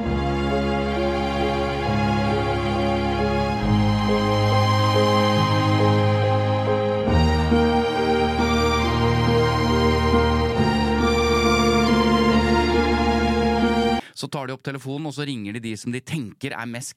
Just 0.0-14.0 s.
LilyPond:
<<
  \new Staff \with { instrumentName = "Violin section" } { \time 4/4 \key ees \major \tempo 4 = 69 f''4 g''4 aes''8 g''4 aes''8 | c'''2.~ c'''8 r8 | bes''8 g''4 d'''8 c'''2 | bes''8 d'''4 c'''8 bes''8 aes''4 g''8 | }
  \new Staff \with { instrumentName = "Violin section" } { \time 4/4 \key ees \major << { f''1 | g''1 | g''1~ | g''4 f''2. | } \\ { aes'1 | aes'1 | bes'1 | bes'1 | } >> }
  \new Staff \with { instrumentName = "Grand piano" } { \time 4/4 \key ees \major des,8 <aes des''>8 <f' des''>8 <aes des''>8 aes,8 <aes des''>8 <f' des''>8 <aes des''>8 | aes,8 <aes c''>8 <c'' g''>8 <aes c''>8 ees8 <aes c''>8 <c'' g''>8 <aes c''>8 | ees,8 <bes bes'>8 <g' bes'>8 <bes bes'>8 bes,8 <bes bes'>8 <g' bes'>8 <bes bes'>8 | d,8 <bes bes'>8 <f' bes'>8 <bes bes'>8 d,8 <bes bes'>8 <f' bes'>8 <bes bes'>8 | }
  \new Staff \with { instrumentName = "Viola section" } { \time 4/4 \key ees \major <des' f'>1 | <c' ees'>1 | <bes ees'>1 | <bes f'>1 | }
  \new Staff \with { instrumentName = "Cello section" } { \clef bass \time 4/4 \key ees \major des,1 | aes,1 | ees,1 | d,1 | }
  \new Staff \with { instrumentName = "Double bass section" } { \clef bass \time 4/4 \key ees \major des,4 r2. | aes,,4 r2. | ees,4 r2. | d,4 r2. | }
>>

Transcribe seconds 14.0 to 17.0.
så tar de opp telefonen og så ringer de de som de tenker er mest